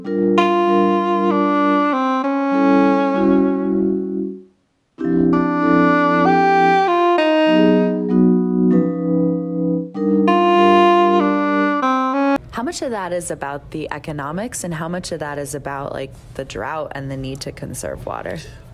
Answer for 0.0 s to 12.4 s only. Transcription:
0.05 G3 D4 F4 A#4
0.38 F4
0.67 G3 D4 F4 A#4
1.31 D4
1.93 C4
2.24 C#4
2.52 G3 C#4 E4 A4
3.14 G3 C#4 E4 F#4
4.98 C4 D4 E4 G4
5.05 F3
5.33 D4
5.60 C4 D4 E4 A4
5.67 F3
6.26 G4
6.88 F4
7.18 D#4
7.46 F#3 B3 D#4 G4
7.56 G#4
8.09 F#3 B3 D#4 F#4
8.71 F3 C#4 D#4 B4
9.94 G3 D4 D#4 A#4
10.28 F4
10.56 G3 D4 G4 A#4
11.20 D4
11.82 C4
12.13 C#4

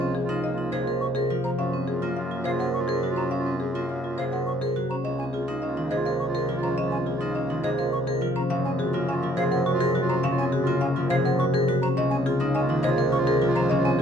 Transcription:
Already playing: C#2 C3 F3 A#3 F4
0.01 C4
0.15 G#4
0.24 F4
0.29 A#3 D#4
0.44 D#5
0.53 F4
0.58 D#4
0.72 C3 G#4 C5
0.83 F4
0.87 A#4
1.01 C#6
1.13 F4 G#4 A#4
1.30 F3 F4
1.44 C5 A#5
1.57 F#2 C#4 F4 F5
1.73 C4
1.87 F4 G#4
2.02 A#3 F4
2.16 F4 F5
2.31 F4
2.44 C3 F4 G#4 C5 F5
2.59 A#4 F#5
2.74 F4 C#6
2.88 G#4 A#4
3.03 F#3 F#4
3.08 F4
3.16 C#4 C5 A#5
3.31 C#4 F5
3.39 F4
3.46 C4
3.60 G#4
3.69 F4
3.75 A#3 F4
3.89 F5
4.00 F4
4.04 F4
4.18 C3 G#4 C5 F5
4.29 F4 A#4 F#5
4.46 C#6
4.60 F4 G#4 A#4
4.76 F#3 F#4
4.90 C#4 C5 A#5
5.04 C#2 C#4 F4 D#5
5.18 C4 G#5
5.33 F4 G#4
5.48 A#3 D#4
5.62 C#4 F4 D#5
5.77 D#3 D#4
5.91 C3 G#4 C5 D#5
5.95 F4
6.05 A#4 F5
6.20 C#6
6.26 F4
6.35 G#4 A#4
6.49 F3 F4
6.56 F4
6.63 C#4 C5 A#5
6.78 C#4 D#5
6.86 F4
6.92 C4 G#5
7.06 F4 G#4
7.16 F4
7.21 A#3 D#4
7.35 C#4 D#5
7.46 D#3 D#4 F4
7.63 C3 G#4 C5 D#5
7.76 F4 A#4 F5
7.93 C#6
8.06 F4 G#4 A#4
8.21 F3 F4
8.36 C#4 C5 A#5
8.50 F#2 C#3 C#4 F4 F5
8.65 C4 G#5
8.79 F4 F#4 G#4
8.93 A#3 F4
9.08 C#4 F4 F5 G#5
9.22 F3 F4
9.37 C3 G#4 C5 F5
9.41 F4
9.51 A#4 F#5
9.66 F#4 C#6
9.71 F4
9.80 G#4 A#4
9.95 F#3 F#4
10.01 F4
10.09 C#4 C5 A#5
10.23 C#3 C#4 F5
10.32 F4
10.38 C4 G#5
10.52 F#4 G#4
10.61 F4
10.67 A#3 F4
10.81 C#4 F5 G#5
10.91 F4
10.96 F3 F4
11.10 C3 G#4 C5 F5
11.21 F4 F#5
11.25 A#4
11.39 F#4 C#6
11.52 F4 G#4 A#4
11.68 F#3 F#4
11.82 C#4 C5 A#5
11.97 C#2 C#3 C#4 F4 D#5
12.10 C4 G#5
12.26 F4 G#4
12.40 A#3 D#4
12.54 C#4 F4 D#5 G#5
12.69 D#3 D#4
12.83 C3 F4 G#4 C5 D#5
12.97 A#4 F5
13.12 F4 C#6
13.17 F4
13.27 G#4 A#4
13.41 F3 F4
13.47 F4
13.55 C#4 C5 A#5
13.70 C#3 C#4 D#5
13.78 F4
13.85 C4 G#5

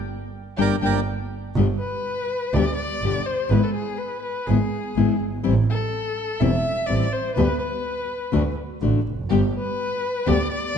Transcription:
0.57 G1 G3 A#3 D4 G4 A#4 D5 G5
0.81 G1 G3 A#3 D4 G4 A#4 D5 G5
0.85 G5
1.56 G1 B2 D3 G3 B3 G4
1.79 B4
2.54 D2 B2 D3 G3 B3 G4 D5
2.75 D5
3.01 G1 B2 D3 G3 B3 G4
3.26 C5
3.50 G#1 G#3 B3 E4 B4
3.64 A4
3.74 G#4
3.98 B4
4.22 B4
4.47 G#1 G#3 B3 E4 G#4
4.96 G#1 G#3 B3 E4
5.21 G1
5.43 A1 E3 G3 C4 E4
5.70 A4
6.40 E1 E3 G3 C4 E4 E5
6.87 A1 E3 G3 C4 E4 D5
7.12 C5
7.35 D2 D3 G3 B3 G4 B4
7.59 B4
8.32 D2 D3 A3 D4 F#4
8.81 A1 D3 A3 D4 F#4
9.07 F1
9.30 G1 D3 G3 A3 B3 G4
9.58 B4
10.26 D2 D3 G3 A3 B3 G4 D5
10.52 D5
10.75 A3 B3

